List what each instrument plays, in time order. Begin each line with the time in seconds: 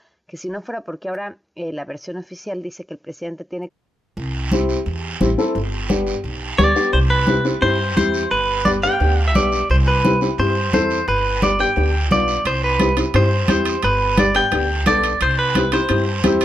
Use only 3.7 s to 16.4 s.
4.17 upright bass C2, high conga, long guiro
4.52 upright piano C4 E4 G4, high conga, short guiro
4.69 short guiro
4.86 upright bass E2, high conga, long guiro
5.21 upright bass A1, upright piano C4 E4 G4, high conga, short guiro
5.38 upright piano C4 E4 A4, short guiro
5.55 upright bass G1, high conga, long guiro
5.89 upright piano B3 D4 G4, high conga, short guiro
6.06 short guiro
6.24 upright bass B1, high conga, long guiro
6.58 upright bass D2, upright piano B3 D4 G4, clean electric guitar D5, high conga, short guiro
6.76 upright piano B3 D4 G4, short guiro
6.93 upright bass C2, clean electric guitar C5, high conga, long guiro
7.10 clean electric guitar B4
7.27 upright piano C4 E4 G4, high conga, short guiro
7.45 upright piano C4 E4 G4, short guiro
7.61 upright bass G2, upright piano C4 E4 G4, clean electric guitar C5, high conga, long guiro
7.96 upright bass E2, upright piano C4 E4 G4, clean electric guitar C5, high conga, short guiro
8.14 short guiro
8.31 upright bass G1, clean electric guitar B4, high conga, long guiro
8.65 upright piano B3 D4 G4, clean electric guitar D5, high conga, short guiro
8.83 upright piano B3 D4 G4, clean electric guitar G5, short guiro
9.00 upright bass D2, upright piano B3 D4 G4, high conga, long guiro
9.28 clean electric guitar E5
9.34 upright bass B1, upright piano B3 D4 G4, clean electric guitar D5, high conga, short guiro
9.52 short guiro
9.70 upright bass C2, clean electric guitar C5, high conga, long guiro
9.88 clean electric guitar B4
10.04 upright piano C4 E4 G4, high conga, short guiro
10.21 upright piano C4 E4 G4, short guiro
10.38 upright bass G2, upright piano C4 E4 G4, clean electric guitar C5, high conga, long guiro
10.73 upright bass E2, upright piano C4 E4 A4, clean electric guitar C5, high conga, short guiro
10.90 short guiro
11.08 upright bass G1, clean electric guitar B4, high conga, long guiro
11.42 upright piano B3 D4 G4, clean electric guitar D5, high conga, short guiro
11.59 upright piano B3 D4 G4, clean electric guitar G5, short guiro
11.76 upright bass D2, upright piano B3 D4 G4, high conga, long guiro
12.11 upright bass B1, upright piano B3 D4 F4, clean electric guitar D5, high conga, short guiro
12.28 short guiro
12.45 upright bass C2, clean electric guitar C5, high conga, high timbale, long guiro
12.64 clean electric guitar B4
12.80 upright piano C4 E4 G4, high conga, high timbale, short guiro
12.97 upright piano C4 E4 G4, high timbale, short guiro
13.14 upright bass G2, upright piano C4 E4 G4, clean electric guitar C5, high conga, high timbale, long guiro
13.48 upright bass E2, upright piano C4 E4 G4, clean electric guitar C5, high conga, high timbale, short guiro
13.65 high timbale, short guiro
13.83 upright bass G1, clean electric guitar B4, high conga, high timbale, long guiro
14.17 upright piano B3 D4 G4, clean electric guitar D5, high conga, high timbale, short guiro
14.34 upright piano B3 D4 G4, clean electric guitar G5, high timbale, short guiro
14.51 upright bass D2, upright piano B3 D4 G4, high conga, high timbale, long guiro
14.86 upright bass B1, upright piano B3 D4 A4, clean electric guitar D5, high conga, high timbale, short guiro
15.03 high timbale, short guiro
15.20 upright bass C2, clean electric guitar C5, high conga, high timbale, long guiro
15.39 clean electric guitar B4
15.55 upright piano C4 E4 G4, high conga, high timbale, short guiro
15.72 upright piano C4 E4 G4, clean electric guitar C5, high timbale, short guiro
15.89 upright bass G2, upright piano C4 E4 G4, high conga, high timbale, long guiro
16.24 upright bass E2, upright piano C4 E4 G4, high conga, high timbale, short guiro
16.41 high timbale, short guiro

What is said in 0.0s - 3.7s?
que si no fuera porque ahora eh, la versión oficial dice que el presidente tiene